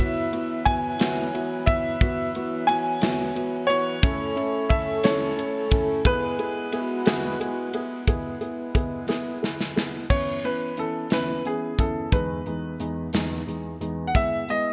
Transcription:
Already playing: E3 B3 E5
0.00 F#3 B3 E4 F#4 B4
0.33 B3 E4 F#4, ride
0.65 B3 E4 F#4 G#5, kick, ride
0.99 B3 E4 F#4, snare, ride
1.34 B3 E4 F#4, ride
1.66 B3 E4 F#4 E5, kick, ride
2.01 B3 E4 F#4, kick, ride
2.35 B3 E4 F#4, ride
2.67 B3 E4 F#4 G#5, ride
3.01 B3 E4 F#4, snare, ride
3.35 B3 E4 F#4, ride
3.67 B3 E4 F#4 C#5, ride
4.02 A3 C#4 E4 A4 C#5, kick, ride
4.36 C#4 E4 A4, ride
4.69 C#4 E4 A4 E5, kick, ride
5.03 C#4 E4 A4 C#5, snare, ride
5.37 C#4 E4 A4, ride
5.71 C#4 E4 A4, kick, ride
6.05 G#3 B3 E4 G#4 B4, kick, ride
6.38 B3 E4 G#4, ride
6.72 B3 E4 F#4 G#4, ride
7.06 B3 E4 G#4, snare, ride
7.40 B3 E4 G#4, ride
7.73 B3 E4 G#4, ride
8.07 G#3 B3 E4 G#4 B4, kick, closed hi-hat
8.41 B3 E4 G#4, closed hi-hat
8.75 B3 E4 G#4, kick, closed hi-hat
9.08 B3 E4 G#4, snare
9.42 E4 G#4, snare
9.61 snare
9.76 B3 E4 G#4, snare
10.10 E3 B3 C#4 E4 C#5, kick, crash
10.43 E3 B3 C#4 E4 B4, closed hi-hat
10.77 E3 B3 C#4 E4 A4, closed hi-hat
11.10 E3 B3 C#4 E4 B4, snare, closed hi-hat
11.45 E3 B3 C#4 E4 G#4, closed hi-hat
11.78 E3 B3 C#4 E4 A4, kick, closed hi-hat
12.12 E2 G#3 B3 D#4 B4, kick, closed hi-hat
12.46 E2 G#3 B3 D#4, closed hi-hat
12.79 E2 G#3 B3 D#4, closed hi-hat
13.13 E2 G#3 B3 D#4, snare, closed hi-hat
13.47 E2 G#3 B3 D#4, closed hi-hat
13.80 E2 G#3 B3 D#4, closed hi-hat
14.07 F#5
14.14 G#3 B3 E4 E5, kick, closed hi-hat
14.48 G#3 B3 E4 D#5, closed hi-hat

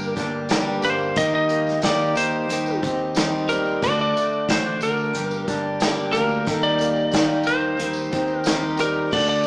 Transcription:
Already playing: G1 G2 G3 A#3 D4 G4 A#4 G5 D6
0.16 G1 G3 A#3 D4 G4, kick, snare, closed hi-hat
0.49 G2 D3 G3 A#3 D4 G4, snare, closed hi-hat, tambourine
0.66 tambourine
0.82 G1 G3 A#3 D4 G4 C5, closed hi-hat, tambourine
0.99 tambourine
1.16 D#2 D#3 G3 A#3 D#4 G4 D#5 A#5, kick, closed hi-hat, tambourine
1.33 D#5, tambourine
1.49 A#3, closed hi-hat, tambourine
1.67 snare, tambourine
1.82 D#3 G3 A#3 D#4 G4 D5, kick, snare, closed hi-hat, tambourine
2.00 tambourine
2.15 D#2 D#3 C5, closed hi-hat, tambourine
2.32 tambourine
2.49 D#2 D#3 G3 C4 D#4 G4 C5 G5, closed hi-hat, tambourine
2.66 tambourine
2.82 D#2 C4 D#4 G4, kick, closed hi-hat
3.15 D#3 G3 C4 D#4 G4, snare, closed hi-hat, tambourine
3.32 tambourine
3.49 G3 C4 D#4 G4 A#4, closed hi-hat, tambourine
3.65 tambourine
3.81 D2 D3 A3 D4 F#4 A4 D5 F#5 A5 D6, kick, closed hi-hat, tambourine
3.99 D5, tambourine
4.16 A3, closed hi-hat, tambourine
4.33 tambourine
4.48 A1 D3 A3 D4 F#4 C5, kick, snare, closed hi-hat, tambourine
4.65 tambourine
4.81 D2 D3 A#4, closed hi-hat, tambourine
4.97 tambourine
5.13 G1 G2 G3 A#3 D4 G4 A#4 G5, closed hi-hat, tambourine
5.31 tambourine
5.48 G1 G3 A#3 D4 G4, kick, snare, closed hi-hat
5.80 G2 D3 G3 A#3 D4 G4, snare, closed hi-hat, tambourine
5.97 tambourine
6.12 D2 A#3 D4 G4 A#4, closed hi-hat, tambourine
6.17 G3
6.29 tambourine
6.45 D#2 D#3 G3 A#3 D#4 G4 A#5, kick, closed hi-hat, tambourine
6.51 A4
6.61 D5, tambourine
6.79 A#3, closed hi-hat, tambourine
6.96 tambourine
7.12 D#3 G3 A#3 D#4 G4, kick, snare, closed hi-hat, tambourine
7.27 tambourine
7.43 D#2 D#3 C5, closed hi-hat, tambourine
7.61 tambourine
7.77 D#2 D#3 G3 C5, closed hi-hat, tambourine
7.81 C4 D#4 G4
7.93 tambourine
8.11 D#2 D#4 G4, kick, snare, closed hi-hat, tambourine
8.16 C4
8.27 tambourine
8.39 A#4
8.44 D#3 G3 C4 D#4, snare, closed hi-hat, tambourine
8.48 G4
8.61 tambourine
8.77 G3 D#4 G4 A#4, closed hi-hat, tambourine
8.82 C4
9.11 D2 D3 A3 D4 F#4 A4 D5 F#5 A5 D6, kick, tambourine, crash
9.27 D5, tambourine
9.43 tambourine

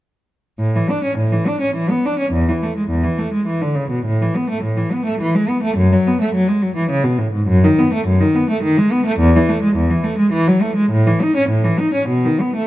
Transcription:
0.59 A2
0.76 E3
0.90 D4
1.04 C#4
1.18 A2
1.32 E3
1.48 D4
1.61 C#4
1.76 E3
1.90 B3
2.05 D4
2.19 C#4
2.33 E2
2.49 E3
2.63 A3
2.77 G#3
2.90 E2
3.04 E3
3.18 A3
3.33 G#3
3.47 E3
3.62 D3
3.75 C#3
3.91 B2
4.06 A2
4.22 E3
4.36 B3
4.50 A3
4.63 A2
4.77 E3
4.93 B3
5.06 A3
5.21 E3
5.35 G#3
5.49 B3
5.63 A3
5.77 F#2
5.93 F#3
6.07 B3
6.21 A3
6.35 F#3
6.48 G#3
6.61 F#3
6.76 E3
6.90 C#3
7.04 B2
7.18 A2
7.33 G#2
7.48 F#2
7.64 D#3
7.79 B3
7.94 A3
8.07 F#2
8.20 D#3
8.35 B3
8.50 A3
8.63 D#3
8.78 G#3
8.92 B3
9.06 A3
9.19 E2
9.36 E3
9.49 A3
9.62 G#3
9.76 E2
9.90 E3
10.04 A3
10.18 G#3
10.32 E3
10.47 F#3
10.62 A3
10.76 G#3
10.91 A2
11.07 E3
11.22 D#4
11.37 C#4
11.49 A2
11.64 E3
11.79 D#4
11.94 C#4
12.08 B2
12.25 D#3
12.40 B3
12.56 A3

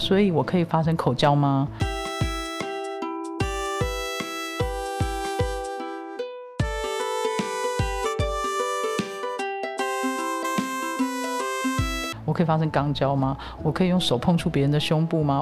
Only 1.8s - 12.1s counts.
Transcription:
Already playing: E4 C5
1.81 G4 E5, kick, shaker
2.05 cross-stick, shaker
2.21 E4, kick
2.45 shaker
2.60 G4, cross-stick, shaker
2.84 shaker
3.02 E4
3.25 shaker
3.40 G4 D5, kick, shaker
3.65 shaker
3.81 B4 E5, kick, shaker
4.05 shaker
4.20 E4, cross-stick, shaker
4.45 shaker
4.60 G4 B4, kick, shaker
4.85 shaker
5.00 E4, kick, shaker
5.25 cross-stick, shaker
5.39 B4, kick, shaker
5.64 shaker
5.80 E4
6.19 B4
6.60 A4 D5, kick, shaker
6.84 G4
6.99 B4, shaker
7.24 A4 B4
7.39 G4, snare, shaker
7.64 B4
7.79 G4, kick, shaker
8.03 A4 D5, shaker
8.19 D5, kick, shaker
8.44 G4
8.59 B4, shaker
8.83 A4
8.98 G4, snare, shaker
9.23 B4
9.39 G4, shaker
9.63 E5
9.78 G4 C5, shaker
10.03 C4
10.18 E4, shaker
10.42 C5 E5
10.58 C4, snare, shaker
10.82 E4
10.99 C4 B4, shaker
11.23 E5, shaker
11.39 G4 C5, shaker
11.64 C4
11.78 E4 E5, kick, shaker
12.03 E5

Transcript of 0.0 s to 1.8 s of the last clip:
所以我可以发生口交吗？